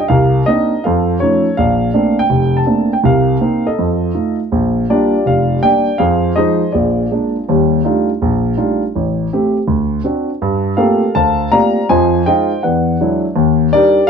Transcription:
0.01 0.07 D#5 medium
0.08 0.41 C2 medium
0.08 0.79 A#4 medium
0.08 0.47 F5 medium
0.46 0.71 A#3 medium
0.46 0.71 C4 medium
0.46 0.72 D4 soft
0.46 0.72 D#4 medium
0.46 0.84 D#5 medium
0.84 1.16 F2 medium
0.84 1.54 A4 medium
0.84 1.21 F5 medium
1.20 1.45 F3 soft
1.20 1.45 A3 soft
1.20 1.45 C#4 soft
1.20 1.46 D#4 medium
1.20 1.54 C#5 medium
1.57 1.89 A#1 medium
1.57 2.27 D5 medium
1.57 2.13 F5 medium
1.94 2.18 A3 medium
1.94 2.18 A#3 medium
1.94 2.19 C4 soft
1.94 2.18 D4 medium
2.19 2.56 G5 medium
2.30 2.62 F1 medium
2.57 2.93 A5 medium
2.66 2.91 A3 soft
2.66 2.91 A#3 soft
2.66 2.92 C4 soft
2.66 2.92 D4 medium
2.93 2.98 G5 medium
3.04 3.36 C2 medium
3.04 3.36 C3 medium
3.04 3.74 A#4 medium
3.04 3.67 F5 medium
3.41 3.66 A#3 medium
3.41 3.66 C4 medium
3.41 3.66 D#4 medium
3.66 4.35 A4 medium
3.66 4.35 D#5 medium
3.79 4.10 F2 medium
4.15 4.39 A3 medium
4.15 4.39 D#4 soft
4.15 4.39 F4 soft
4.52 4.83 A#1 medium
4.89 5.13 G3 medium
4.89 5.14 A#3 medium
4.89 5.14 D4 medium
4.89 5.59 F4 medium
4.89 5.59 G4 medium
4.89 5.26 D5 medium
5.26 5.57 F1 medium
5.26 5.62 D5 medium
5.26 5.60 F5 medium
5.62 5.87 G3 soft
5.62 5.87 A#3 soft
5.62 5.87 D4 medium
5.62 5.97 D5 medium
5.62 6.00 G5 loud
5.98 6.31 F2 medium
5.98 6.36 G#4 medium
5.98 6.36 C5 medium
5.98 6.36 F5 medium
6.36 6.61 F3 medium
6.36 6.61 G#3 soft
6.36 6.61 D#4 medium
6.36 6.71 G#4 medium
6.36 6.71 C5 medium
6.36 6.73 D#5 medium
6.72 7.05 A#1 medium
6.72 7.43 F4 soft
6.72 7.43 G#4 soft
6.72 7.29 D5 medium
7.12 7.35 G#3 soft
7.12 7.35 A#3 soft
7.12 7.36 D4 medium
7.48 7.79 D#2 medium
7.48 7.79 G3 medium
7.84 8.08 G3 medium
7.84 8.08 A3 medium
7.84 8.09 D4 soft
7.84 8.08 D#4 medium
7.84 8.09 F4 medium
8.22 8.53 A#1 medium
8.57 8.81 G3 medium
8.57 8.81 A3 soft
8.57 8.82 D4 soft
8.57 8.82 D#4 soft
8.57 8.82 F4 medium
8.96 9.26 A1 medium
9.33 9.56 A3 medium
9.33 9.56 C4 medium
9.33 9.56 G4 medium
9.68 9.99 D2 medium
10.04 10.29 C4 medium
10.04 10.29 D4 soft
10.04 10.29 F#4 medium
10.42 10.73 G2 medium
10.77 11.02 A3 medium
10.77 11.02 A#3 medium
10.77 11.02 C4 medium
10.77 11.02 F4 medium
10.77 11.02 G4 medium
10.77 11.47 A4 medium
10.77 11.47 A#4 medium
10.77 11.15 F5 medium
11.15 11.47 D2 medium
11.15 11.85 C5 medium
11.15 11.51 F5 medium
11.15 11.52 A5 medium
11.52 11.76 A3 soft
11.52 11.76 A#3 soft
11.52 11.76 C4 soft
11.52 11.76 F4 soft
11.52 11.77 G4 medium
11.52 11.86 D5 medium
11.52 11.86 F5 medium
11.52 11.86 A#5 loud
11.89 12.20 F2 medium
11.89 12.21 F3 medium
11.89 12.26 C5 medium
11.89 12.26 D#5 medium
11.89 12.27 G#5 medium
12.26 12.51 G#3 medium
12.26 12.51 D#4 medium
12.26 12.51 F4 medium
12.26 12.60 C5 medium
12.26 12.60 D#5 medium
12.26 12.63 G5 medium
12.63 12.95 E2 medium
12.63 13.32 B4 soft
12.63 13.33 D5 soft
12.63 13.19 F#5 medium
13.00 13.24 F#3 medium
13.00 13.24 G#3 soft
13.00 13.25 D4 soft
13.00 13.25 E4 medium
13.36 13.67 D#2 medium
13.72 13.97 G3 medium
13.72 13.97 D4 medium
13.72 13.98 D#4 medium
13.72 14.10 G4 medium
13.72 14.07 A#4 medium
13.72 14.07 D5 loud

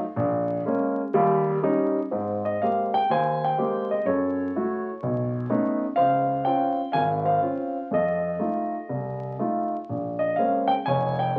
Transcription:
0.16 0.58 A#1 medium
0.65 0.99 G#3 medium
0.65 1.00 A#3 medium
0.65 1.00 C#4 medium
1.14 1.57 D#2 medium
1.14 1.57 G3 medium
1.63 1.98 G3 medium
1.63 1.98 C#4 medium
1.63 1.98 D#4 medium
2.11 2.55 G#2 medium
2.11 2.55 C4 soft
2.45 2.62 D#5 medium
2.62 2.97 G#3 soft
2.62 2.97 A#3 soft
2.62 2.97 C4 soft
2.62 2.97 G4 soft
2.62 2.96 F5 medium
2.94 3.09 G5 medium
3.10 3.52 D#2 medium
3.10 4.03 C5 medium
3.10 3.44 G#5 medium
3.44 3.93 G5 medium
3.58 3.92 G#3 soft
3.58 3.93 A#3 soft
3.58 3.93 C4 soft
3.58 3.93 G4 medium
3.91 4.08 D#5 medium
4.05 4.47 F#2 medium
4.05 5.78 A4 soft
4.05 5.77 C#5 medium
4.56 4.89 A3 soft
4.56 4.89 E4 soft
4.56 4.89 F#4 soft
5.03 5.44 B1 medium
5.50 5.83 A3 medium
5.50 5.83 B3 soft
5.50 5.84 C#4 soft
5.50 5.84 D#4 medium
5.96 6.39 C#2 soft
5.96 6.90 C5 medium
5.96 6.46 F5 medium
6.45 6.79 C4 soft
6.45 6.79 C#4 soft
6.45 6.80 F4 soft
6.45 6.95 G5 medium
6.92 7.36 G#1 medium
6.92 7.24 F5 medium
6.92 7.01 G#5 medium
7.25 7.86 C5 soft
7.25 7.86 F5 medium
7.42 7.76 C4 soft
7.42 7.76 C#4 soft
7.42 7.76 F4 medium
7.91 8.33 F2 soft
7.91 9.36 A4 soft
7.91 9.36 D#5 medium
8.39 8.74 A3 soft
8.39 8.74 D#4 soft
8.39 8.74 F4 soft
8.89 9.32 C2 soft
9.39 9.74 A3 medium
9.39 9.74 D#4 soft
9.39 9.74 F4 soft
9.89 10.32 A#1 soft
10.19 10.35 D#5 medium
10.36 10.73 G#3 soft
10.36 10.73 A#3 soft
10.36 10.73 C4 soft
10.36 10.73 C#4 medium
10.36 10.67 F5 medium
10.68 10.73 G5 medium
10.86 11.29 F1 medium
10.86 11.38 C#5 medium
10.86 11.20 G#5 medium
11.19 11.38 G5 medium

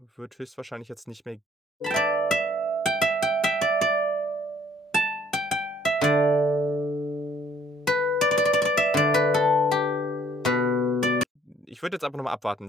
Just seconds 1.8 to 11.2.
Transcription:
1.80 2.33 D3 soft
1.80 2.96 B4 medium
1.80 1.96 D5 medium
1.80 1.94 E5 medium
1.84 3.31 A5 soft
1.84 3.19 B5 soft
1.91 2.30 E5 soft
1.91 2.85 G5 soft
1.96 3.61 D5 medium
2.31 3.01 E5 medium
2.86 3.22 G5 medium
3.01 3.44 E5 medium
3.22 3.43 G5 medium
3.44 5.16 E5 medium
3.44 4.99 G5 medium
3.61 3.81 D5 medium
3.81 5.66 D5 medium
4.94 6.39 A5 medium
5.33 5.51 G5 medium
5.51 7.06 G5 medium
5.85 7.57 E5 medium
6.01 8.20 D3 medium
6.01 7.88 D5 medium
7.87 9.14 B4 medium
8.21 8.31 D5 medium
8.31 8.37 D5 medium
8.38 8.45 D5 medium
8.45 8.53 D5 medium
8.53 8.61 D5 medium
8.62 8.65 D5 medium
8.62 8.97 D5 medium
8.77 10.49 E5 medium
8.94 11.22 D3 soft
8.94 10.82 D5 medium
9.14 10.45 B4 medium
9.34 11.23 A4 medium
9.71 11.23 G4 medium
10.45 11.23 B2 soft
10.45 11.23 B4 medium
11.03 11.21 D5 medium

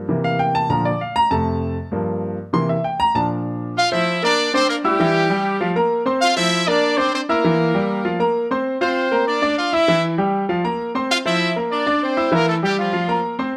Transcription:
0.08 0.67 C3 medium
0.08 0.67 E3 medium
0.08 0.67 A#3 medium
0.24 0.39 F5 loud
0.39 0.54 G5 medium
0.55 0.70 A5 loud
0.69 0.90 A#2 soft
0.69 0.90 D3 soft
0.69 0.91 F3 medium
0.69 0.85 A#5 medium
0.85 1.00 D5 medium
1.01 1.16 F5 medium
1.16 1.31 A#5 loud
1.30 1.74 F2 medium
1.30 1.75 C3 medium
1.30 1.75 A3 medium
1.30 1.88 A5 medium
1.92 2.36 G2 medium
1.92 2.36 F3 soft
1.92 2.36 A#3 medium
2.53 2.74 C3 medium
2.53 2.74 E3 medium
2.53 2.74 A#3 medium
2.53 2.69 C6 medium
2.69 2.84 E5 medium
2.84 2.99 G5 medium
3.00 3.15 A#5 loud
3.15 3.73 A#2 soft
3.15 3.73 F3 medium
3.15 3.74 D4 medium
3.15 3.24 A5 medium
3.77 3.91 F4 medium
3.77 3.91 F5 loud
3.92 4.17 F3 medium
3.92 4.21 E4 medium
3.92 4.17 C5 medium
3.92 4.21 E5 medium
4.22 4.48 A#3 medium
4.22 4.51 D4 medium
4.22 4.48 A#4 medium
4.22 4.52 D5 loud
4.22 4.48 A#5 medium
4.54 4.68 C4 medium
4.54 4.79 D4 medium
4.54 4.68 C5 loud
4.54 4.79 D5 medium
4.54 4.79 D6 medium
4.69 4.76 A#3 medium
4.69 4.76 A#4 medium
4.84 5.72 G3 medium
4.84 4.97 E4 medium
4.84 5.72 G4 loud
4.84 4.97 E5 medium
4.84 4.97 E6 medium
5.00 5.24 E3 medium
5.00 5.25 E4 medium
5.00 5.25 E5 loud
5.30 5.55 G3 medium
5.30 5.55 G4 medium
5.30 5.55 G5 medium
5.61 5.73 F3 medium
5.61 5.73 F4 medium
5.61 5.73 F5 medium
5.76 6.01 A#3 medium
5.76 6.01 A#4 medium
5.76 6.01 A#5 medium
6.06 6.31 C4 medium
6.06 6.31 C5 medium
6.06 6.31 C6 medium
6.21 6.36 F4 loud
6.21 6.36 F5 loud
6.37 6.62 F3 medium
6.37 6.65 E4 medium
6.37 6.62 C5 medium
6.37 6.65 E5 loud
6.68 6.92 A#3 medium
6.68 6.98 D4 medium
6.68 6.93 A#4 medium
6.68 6.98 D5 loud
6.68 6.93 A#5 medium
6.97 7.13 C4 medium
6.97 7.23 D4 medium
6.97 7.12 C5 loud
6.97 7.23 D5 medium
6.97 7.23 D6 medium
7.13 7.21 C4 medium
7.13 7.20 C5 medium
7.29 8.17 A#3 medium
7.29 7.41 E4 medium
7.29 8.16 A#4 medium
7.29 7.41 E5 medium
7.29 7.42 E6 medium
7.44 7.69 E3 medium
7.44 7.69 E4 medium
7.44 7.69 E5 medium
7.74 7.99 G3 medium
7.74 7.99 G4 medium
7.74 8.00 G5 medium
8.05 8.17 F3 medium
8.05 8.17 F4 medium
8.05 8.17 F5 medium
8.20 8.45 A#3 medium
8.20 8.45 A#4 medium
8.20 8.45 A#5 medium
8.51 8.76 C4 medium
8.51 8.76 C5 medium
8.51 8.76 C6 medium
8.81 9.24 C4 medium
8.81 9.06 F4 medium
8.81 9.24 C5 medium
8.81 9.06 F5 medium
8.81 9.06 F6 medium
9.11 9.36 A#3 medium
9.11 9.37 A#4 medium
9.11 9.37 A#5 medium
9.27 9.55 D4 medium
9.27 9.55 D5 loud
9.42 9.67 D4 medium
9.42 9.67 D5 loud
9.42 9.67 D6 medium
9.58 9.72 F4 medium
9.58 9.72 F5 medium
9.73 9.85 E4 medium
9.73 10.04 E4 medium
9.73 9.85 E5 medium
9.73 10.03 E5 loud
9.73 9.85 E6 medium
9.88 10.13 E3 medium
9.88 10.13 E4 medium
9.88 10.13 E5 loud
10.18 10.43 G3 medium
10.18 10.43 G4 medium
10.18 10.43 G5 medium
10.49 10.61 F3 medium
10.49 10.62 F4 medium
10.49 10.62 F5 medium
10.64 10.89 A#3 medium
10.64 10.89 A#4 medium
10.64 10.89 A#5 medium
10.95 11.20 C4 medium
10.95 11.20 C5 medium
10.95 11.20 C6 medium
11.10 11.18 F4 loud
11.10 11.17 F5 loud
11.25 11.50 F3 medium
11.25 11.54 E4 medium
11.25 11.51 C5 medium
11.25 11.54 E5 loud
11.56 11.81 A#3 medium
11.56 11.81 A#4 medium
11.56 11.81 A#5 medium
11.71 12.00 D4 medium
11.71 12.00 D5 medium
11.86 12.11 D4 loud
11.86 12.12 D5 loud
11.86 12.12 D6 medium
12.03 12.31 C4 medium
12.03 12.30 C5 medium
12.17 12.29 E4 medium
12.17 12.29 E5 medium
12.17 12.30 E6 medium
12.32 12.57 E3 medium
12.32 12.48 A#3 medium
12.32 12.57 E4 medium
12.32 12.48 A#4 loud
12.32 12.57 E5 medium
12.49 12.55 A3 medium
12.49 12.55 A4 medium
12.63 12.88 G3 medium
12.63 12.77 G3 medium
12.63 12.88 G4 medium
12.63 12.77 G4 medium
12.63 12.88 G5 medium
12.79 13.21 F3 medium
12.79 13.21 F4 medium
12.93 13.05 F3 medium
12.93 13.06 F4 medium
12.93 13.06 F5 medium
13.08 13.33 A#3 medium
13.08 13.34 A#4 medium
13.08 13.34 A#5 loud
13.39 13.51 C4 medium
13.39 13.51 C5 medium
13.39 13.52 C6 medium

